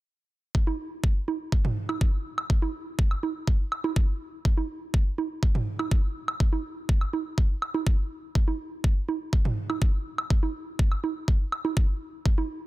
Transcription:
0.55 kick loud
0.67 high conga medium
1.04 kick loud
1.28 high conga medium
1.52 kick loud
1.65 mid tom medium
1.89 high conga medium
1.89 high woodblock medium
2.01 kick loud
2.38 high woodblock medium
2.50 kick loud
2.62 high conga medium
2.99 kick loud
3.11 high woodblock medium
3.23 high conga medium
3.47 kick loud
3.72 high woodblock medium
3.84 high conga medium
3.96 kick loud
4.45 kick loud
4.57 high conga medium
4.94 kick loud
5.18 high conga medium
5.43 kick loud
5.55 mid tom medium
5.79 high conga medium
5.79 high woodblock medium
5.91 kick loud
6.28 high woodblock medium
6.40 kick loud
6.53 high conga medium
6.89 kick loud
7.01 high woodblock medium
7.13 high conga medium
7.38 kick loud
7.62 high woodblock medium
7.74 high conga medium
7.87 kick loud
8.35 kick loud
8.48 high conga medium
8.84 kick loud
9.09 high conga medium
9.33 kick loud
9.45 mid tom medium
9.70 high conga medium
9.70 high woodblock medium
9.82 kick loud
10.18 high woodblock medium
10.30 kick loud
10.43 high conga medium
10.79 kick loud
10.92 high woodblock medium
11.04 high conga medium
11.28 kick loud
11.52 high woodblock medium
11.65 high conga medium
11.77 kick loud
12.26 kick loud
12.38 high conga medium

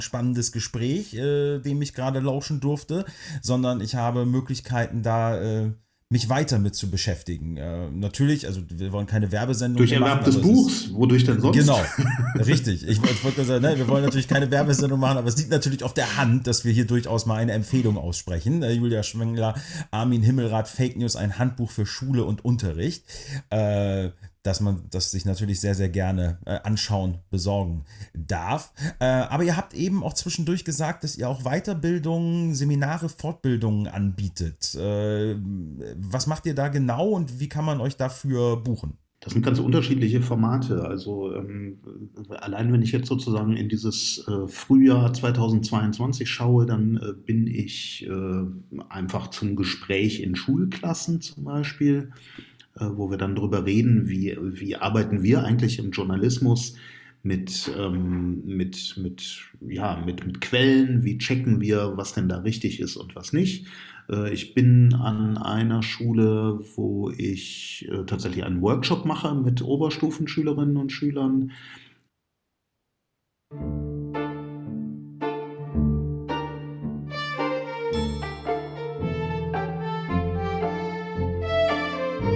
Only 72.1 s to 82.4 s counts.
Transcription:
73.51 75.56 D3 soft
73.51 75.75 A3 soft
73.51 75.65 D4 soft
73.57 75.75 F4 soft
73.61 74.04 D2 soft
74.15 74.24 D4 soft
74.15 74.23 F4 soft
74.15 74.23 A4 soft
74.68 75.10 A2 soft
75.21 75.30 D4 soft
75.21 75.29 F4 soft
75.21 75.30 A4 soft
75.58 77.87 D3 soft
75.62 77.89 A#3 soft
75.67 78.99 D4 soft
75.71 76.18 D2 medium
75.71 77.94 G4 soft
75.76 76.18 D2 medium
76.29 76.38 D4 soft
76.29 76.37 G4 soft
76.29 76.37 A#4 soft
76.83 77.26 D2 medium
77.10 77.36 D5 medium
77.38 77.46 D4 soft
77.38 77.46 G4 soft
77.38 77.46 A#4 soft
77.38 77.65 C5 medium
77.66 77.93 A#4 medium
77.93 78.36 D2 medium
77.93 79.04 D3 soft
77.93 78.02 A4 medium
77.93 triangle soft
78.12 78.83 A4 soft
78.22 78.30 G4 medium
78.30 78.65 F4 soft
78.47 78.88 D4 soft
78.47 78.78 E4 soft
78.47 78.88 A4 soft
78.47 78.56 A4 medium
78.47 78.88 F5 soft
78.66 79.04 F4 soft
78.76 78.84 A#4 medium
78.84 79.19 A4 soft
79.00 79.44 E1 medium
79.00 79.43 E2 soft
79.00 80.12 E3 soft
79.00 79.28 A4 medium
79.20 79.90 A4 soft
79.29 79.37 A4 medium
79.37 79.72 G4 soft
79.55 79.96 C#4 soft
79.55 79.86 F4 soft
79.55 79.63 G4 medium
79.55 79.96 A4 soft
79.55 79.96 G5 soft
79.73 80.11 G4 soft
79.82 80.09 A4 medium
79.92 80.26 A4 soft
80.08 80.52 F1 medium
80.08 80.51 F2 medium
80.08 81.15 F3 soft
80.08 80.17 F4 medium
80.28 80.98 A4 soft
80.36 80.62 G4 medium
80.45 80.79 F4 soft
80.63 81.03 D4 soft
80.63 80.93 E4 soft
80.63 81.03 A4 soft
80.63 81.15 A4 medium
80.63 81.03 F5 soft
80.80 81.33 F4 soft
80.99 82.03 A4 soft
81.16 81.59 F1 medium
81.16 81.58 F2 soft
81.16 82.24 F3 soft
81.34 81.86 F4 soft
81.43 81.68 E5 medium
81.52 82.35 D4 soft
81.69 82.00 C4 soft
81.69 82.09 D4 soft
81.69 82.10 A4 medium
81.69 81.96 D5 medium
81.69 82.09 F5 medium
81.88 82.25 F4 soft
81.95 82.22 C5 medium
82.04 82.24 A4 soft
82.22 82.35 G1 medium
82.22 82.35 G2 medium
82.22 82.35 A#4 medium

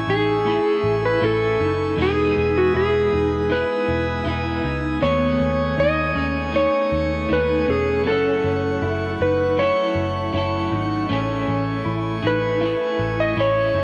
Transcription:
0.00 0.43 A3 medium
0.00 1.94 A3 medium
0.00 0.46 C#4 medium
0.00 0.48 E4 medium
0.00 0.49 G#4 medium
0.00 8.01 G#5 medium
0.00 1.94 C#6 medium
0.00 4.97 E6 medium
0.07 0.58 A1 medium
0.07 0.46 D#4 medium
0.07 1.05 G#4 medium
0.45 1.19 A3 medium
0.45 1.21 C#4 medium
0.45 1.21 E4 medium
0.49 1.24 E4 medium
0.49 2.03 G#4 medium
0.84 1.17 A1 medium
1.05 1.24 B4 medium
1.21 1.55 A1 medium
1.21 1.97 A3 medium
1.21 1.98 C#4 medium
1.21 1.60 E4 medium
1.21 2.01 E4 medium
1.21 2.01 A4 medium
1.60 1.94 F#1 medium
1.60 1.96 D#4 medium
1.96 2.32 E1 medium
1.96 3.49 E3 medium
1.96 3.49 G#3 medium
1.96 2.74 D#4 medium
1.96 4.99 B4 medium
1.96 8.02 D#6 medium
2.00 3.51 B3 medium
2.00 3.53 D#4 medium
2.00 2.59 G#4 medium
2.00 3.54 G#4 medium
2.37 2.70 E1 medium
2.58 2.76 F#4 medium
2.73 3.08 E1 medium
2.73 3.12 E4 medium
2.73 3.53 G#4 medium
3.12 3.63 E1 medium
3.12 3.50 D#4 medium
3.50 4.24 G#3 medium
3.50 4.27 B3 medium
3.50 4.28 D#4 medium
3.50 4.25 E4 medium
3.50 4.61 B4 medium
3.54 4.29 G#4 medium
3.88 4.22 E1 medium
4.25 4.59 E1 medium
4.25 5.02 G#3 medium
4.25 5.02 B3 medium
4.25 5.03 D#4 medium
4.25 4.64 E4 medium
4.30 5.04 G#4 medium
4.64 4.97 C#2 medium
4.64 5.01 D#4 medium
5.01 5.36 D#2 medium
5.01 6.15 D#3 medium
5.01 6.19 A3 medium
5.01 13.83 A3 medium
5.01 5.77 B3 medium
5.01 6.16 B3 medium
5.01 6.17 D#4 medium
5.01 6.15 G#4 medium
5.01 5.79 C#5 medium
5.01 13.83 C#6 medium
5.40 5.73 D#2 medium
5.78 6.11 D#2 medium
5.78 6.15 D#4 medium
5.78 6.55 D#5 medium
6.15 6.66 D#2 medium
6.15 6.53 C#4 medium
6.15 6.54 D#4 soft
6.15 6.54 G#4 soft
6.21 6.53 B3 soft
6.52 7.28 A3 medium
6.52 7.29 B3 medium
6.52 7.28 D#4 medium
6.52 7.31 D#4 medium
6.52 7.32 C#5 medium
6.57 7.31 G#4 medium
6.92 7.25 D#2 medium
7.29 7.64 D#2 medium
7.29 8.03 A3 medium
7.29 8.06 B3 medium
7.29 7.67 D#4 medium
7.33 8.07 D#4 medium
7.33 8.08 G#4 medium
7.33 7.70 B4 medium
7.67 8.07 E1 medium
7.67 8.04 C#4 medium
7.67 8.04 G#4 medium
8.04 8.40 F#1 medium
8.04 9.56 F#3 medium
8.04 8.81 C#4 medium
8.04 9.58 C#4 medium
8.04 9.21 A4 medium
8.04 11.06 F#5 medium
8.10 9.60 E4 medium
8.10 9.62 A4 medium
8.44 8.77 F#1 medium
8.82 9.15 F#1 medium
8.82 9.20 E4 medium
9.20 9.70 F#1 medium
9.20 9.58 D#4 medium
9.20 9.60 B4 medium
9.57 10.31 F#3 medium
9.57 10.34 C#4 medium
9.57 10.32 E4 medium
9.57 10.35 E4 medium
9.57 10.68 C#5 medium
9.62 10.37 A4 medium
9.95 10.29 F#1 loud
10.33 10.67 F#1 medium
10.33 11.09 F#3 medium
10.33 11.11 C#4 medium
10.33 10.71 E4 medium
10.33 11.11 E4 medium
10.37 11.12 A4 medium
10.72 11.05 G#1 medium
10.72 11.09 D#4 medium
11.09 11.44 A1 medium
11.09 12.23 A3 medium
11.09 11.85 C#4 medium
11.09 12.24 C#4 medium
11.09 12.25 E4 medium
11.09 12.22 G#4 medium
11.09 13.83 G#5 medium
11.48 11.81 A1 medium
11.85 12.19 A1 medium
11.85 12.23 E4 medium
12.22 12.74 A1 medium
12.22 12.61 D#4 medium
12.22 12.62 E4 soft
12.22 12.61 G#4 soft
12.27 12.61 C#4 soft
12.27 13.23 B4 medium
12.60 13.35 A3 medium
12.60 13.38 C#4 medium
12.60 13.35 E4 medium
12.60 13.40 E4 medium
12.66 13.39 G#4 medium
12.99 13.33 A1 medium
13.20 13.37 D#5 medium
13.36 13.70 A1 medium
13.36 13.83 A3 soft
13.36 13.83 C#4 medium
13.36 13.75 E4 medium
13.36 13.83 E4 medium
13.36 13.83 C#5 medium
13.41 13.83 G#4 medium
13.74 13.83 F#1 medium
13.74 13.83 D#4 medium

